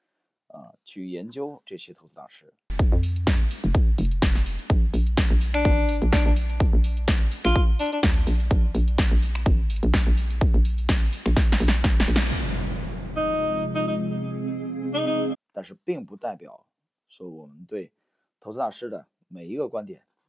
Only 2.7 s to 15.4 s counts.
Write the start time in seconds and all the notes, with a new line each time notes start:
Already playing: F1
2.79 kick, closed hi-hat
2.92 F2
3.03 open hi-hat
3.16 closed hi-hat
3.27 kick, snare, closed hi-hat
3.51 open hi-hat
3.64 F1, closed hi-hat
3.75 kick, closed hi-hat
3.98 F1, open hi-hat
4.05 closed hi-hat
4.11 closed hi-hat
4.22 F1, kick, snare, closed hi-hat
4.35 snare
4.46 open hi-hat
4.59 closed hi-hat
4.70 A#1, kick, closed hi-hat
4.93 A#1, open hi-hat
5.07 closed hi-hat
5.17 kick, snare, closed hi-hat
5.30 A#1
5.41 open hi-hat
5.54 D4, finger snap, closed hi-hat
5.65 G#1, kick, closed hi-hat
5.89 open hi-hat
5.95 closed hi-hat
6.02 A#1, closed hi-hat
6.12 D4, kick, snare, closed hi-hat
6.26 A#1 D4
6.36 open hi-hat
6.49 closed hi-hat
6.60 kick, closed hi-hat
6.73 A#1
6.84 open hi-hat
6.97 closed hi-hat
7.08 kick, snare, closed hi-hat
7.32 open hi-hat
7.45 A#1 F4, finger snap, closed hi-hat
7.55 kick, closed hi-hat
7.79 D4, open hi-hat
7.86 closed hi-hat
7.92 D4, closed hi-hat
8.03 D2, kick, snare, closed hi-hat
8.27 A#1, open hi-hat
8.40 closed hi-hat
8.51 A#1, kick, closed hi-hat
8.75 A#1, open hi-hat
8.88 closed hi-hat
8.98 kick, snare, closed hi-hat
9.11 A#1
9.22 open hi-hat
9.35 finger snap, closed hi-hat
9.46 G#1, kick, closed hi-hat
9.70 open hi-hat
9.76 closed hi-hat
9.83 A#1, closed hi-hat
9.94 kick, snare, closed hi-hat
10.07 A#1
10.17 open hi-hat
10.30 closed hi-hat
10.41 kick, closed hi-hat
10.54 A#1, closed hi-hat
10.65 open hi-hat
10.78 open hi-hat
10.89 kick, snare, closed hi-hat
11.13 open hi-hat
11.26 A#1, finger snap, closed hi-hat
11.36 kick, snare, closed hi-hat
11.52 snare
11.60 A#1, open hi-hat
11.67 snare, closed hi-hat
11.73 closed hi-hat
11.84 kick, snare, closed hi-hat
12.00 snare
12.08 A#1, open hi-hat
12.16 snare
12.21 closed hi-hat
12.32 C3 F3 G#3 C4 F4, impact
12.46 G#4
13.16 D#4
13.71 D#4 F5
13.88 D#4
14.94 D#4
15.07 D#4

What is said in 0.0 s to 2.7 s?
啊，去研究这些投资大师，